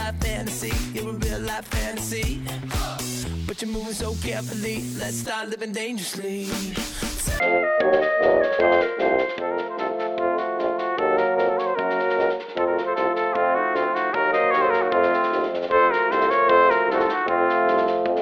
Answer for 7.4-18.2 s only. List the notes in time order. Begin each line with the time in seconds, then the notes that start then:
Already playing: F5
7.40 F2 F3 A3, snare
7.63 D#5
7.79 D#2 F#3 A#3 C#5, kick
7.92 snare
8.01 D#5, snare
8.18 E2 F#3 A#3, snare
8.41 C#5, snare
8.51 snare
8.58 F2 F3 A3 C5, kick
8.71 snare
8.80 A#4, snare
8.97 C2 F3 A3 C5, snare
9.18 snare
9.28 snare
9.37 F2 F3 A3 A4, kick
9.51 A#4
9.57 snare
9.70 C5
9.77 C2 A4, snare
9.98 A4, snare
10.17 F2 F4, kick
10.37 F#4, snare
10.57 A#1 F4, snare
10.78 F#4, snare
10.97 D#2 F#3 A#3 A4, kick
11.17 A#4, snare
11.36 F2 A#4, snare
11.49 A4
11.58 C#5, snare
11.66 C5
11.75 F#2 F#3 A#3 F#4 A#4, kick
11.90 snare
11.99 snare
12.09 snare
12.16 C#2, snare
12.29 snare
12.39 snare
12.48 snare
12.55 F2 F3 A3 F4 A4, kick
12.67 F#4 A#4
12.78 snare
12.86 A4 C5
12.95 C2 F4 A4, snare
13.15 F4 A4, snare
13.34 F2 C4 F4, kick
13.55 D#4 F#4
13.74 D2 C4 F4, snare
13.94 D#4 F#4, snare
14.12 D#2 F#3 A#3 F#4 A#4, kick
14.33 C5 D#5, snare
14.51 D#2 A#4 C#5, snare
14.62 A4 C5
14.71 A#4, snare
14.75 F#4
14.82 D#4 F#4
14.90 F2 F3 C4 F4, kick
14.94 A3
15.03 snare
15.13 snare
15.23 snare
15.31 D#2, snare
15.43 snare
15.50 F2, snare
15.62 snare
15.69 F2 F3 A3 A4 C5, kick
15.91 F#4 A#4, snare
16.08 C2 A4 C5, snare
16.21 snare
16.30 A#4 C#5, snare
16.48 F2 A4 C5, kick
16.69 F#4 A#4, snare
16.87 C2 F4, snare
16.91 D#4 F#4 A4
16.98 F4 A4, snare
17.06 D#4, snare
17.11 F#4
17.26 F2 F3 A3 C4 F4, kick
17.49 snare
17.66 C2, snare
17.77 snare
17.87 snare
18.04 F2, kick
18.16 snare